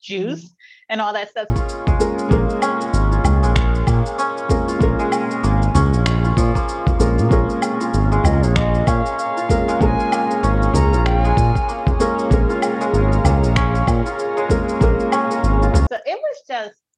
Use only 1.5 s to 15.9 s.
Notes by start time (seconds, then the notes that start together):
Already playing: G#3 A#3 C#4 F4 A#4
1.56 F4, kick, cabasa
1.69 cabasa
1.87 G#3, kick, frame drum, cabasa
1.99 G#3 A#3 C#4 F4 A#4, cabasa
2.19 cabasa
2.29 A#1 G#3 A#3 C#4 F4, kick, cabasa
2.33 A#4
2.50 cabasa
2.62 C#4, cabasa, low woodblock
2.81 cabasa
2.94 G#1, cabasa
3.12 F4, cabasa
3.24 C#2, frame drum, cabasa, low woodblock
3.43 A#1 G#3, cabasa
3.56 finger snap, kick, cabasa
3.75 cabasa
3.87 A#2 A#3, kick, cabasa, low woodblock
4.06 cabasa
4.18 C#4, cabasa
4.37 cabasa
4.48 G#3 A#3 C#4 F4 A#4, kick, frame drum, cabasa
4.68 F4, cabasa
4.79 A#1 G#3 A#3 C#4 F4, kick, cabasa
4.83 A#4
4.99 G#3, cabasa
5.12 cabasa, low woodblock
5.31 cabasa
5.43 G#1 A#3, cabasa
5.62 cabasa
5.74 C#2 C#4, frame drum, cabasa
5.93 A#1, cabasa
6.06 finger snap, cabasa
6.24 F4, cabasa
6.37 A#2 F3, kick, cabasa
6.55 A#3, kick, cabasa
6.69 cabasa
6.86 kick, frame drum, cabasa
6.98 A#1 G#3 A#3 C#4 F4 A#4, cabasa
7.18 A#2, cabasa
7.29 A#1 G#3 A#3 C#4 F4 G#4 A#4 C#5 F5 A#5, kick, cabasa
7.50 cabasa
7.62 cabasa, low woodblock
7.80 F4, cabasa
7.93 G#1, cabasa
8.12 G#3, cabasa
8.24 C#2 D#5, frame drum, cabasa, low woodblock
8.43 A#1 C#5, cabasa
8.56 A#3 D#5, finger snap, kick, cabasa
8.75 cabasa
8.87 A#2 C#4 F5, kick, cabasa, low woodblock
9.06 cabasa
9.19 F5, cabasa
9.37 F4, cabasa
9.49 G#3 A#3 C#4 F4 A#4, kick, frame drum, cabasa
9.68 G#3, cabasa
9.79 A#1 G#3 A#3 C#4 F4 A#5, kick, cabasa
9.83 A#4 G#5
10.00 cabasa
10.12 A#3, cabasa, low woodblock
10.31 cabasa
10.43 G#1 C#4, cabasa
10.63 cabasa
10.74 C#2 A#5, frame drum, cabasa
10.93 A#1 F4, cabasa
11.06 G5, finger snap, cabasa
11.22 G#3 G#5, cabasa
11.37 A#2, kick, cabasa
11.55 kick, cabasa
11.68 A#3, cabasa
11.86 kick, frame drum, cabasa
11.99 G#3 A#3 C#4 F4 A#4, cabasa
12.19 cabasa
12.29 A#1 G#3 A#3 C#4 F4 A#4, kick, cabasa
12.49 F4, cabasa
12.62 cabasa, low woodblock
12.80 G#3, cabasa
12.93 G#1, cabasa
13.12 cabasa
13.24 C#2 A#3, frame drum, cabasa, low woodblock
13.43 A#1, cabasa
13.56 C#4, finger snap, kick, cabasa
13.75 cabasa
13.87 A#2, kick, cabasa, low woodblock
14.05 F4, cabasa
14.19 cabasa
14.37 G#3, cabasa
14.49 G#3 A#3 C#4 F4 A#4, kick, frame drum, cabasa
14.69 cabasa
14.79 A#1 G#3 A#3 C#4 F4, kick, cabasa
14.84 A#4
15.00 cabasa
15.12 C#4, cabasa, low woodblock
15.31 cabasa
15.44 G#1, cabasa
15.62 F4, cabasa
15.74 C#2, frame drum, cabasa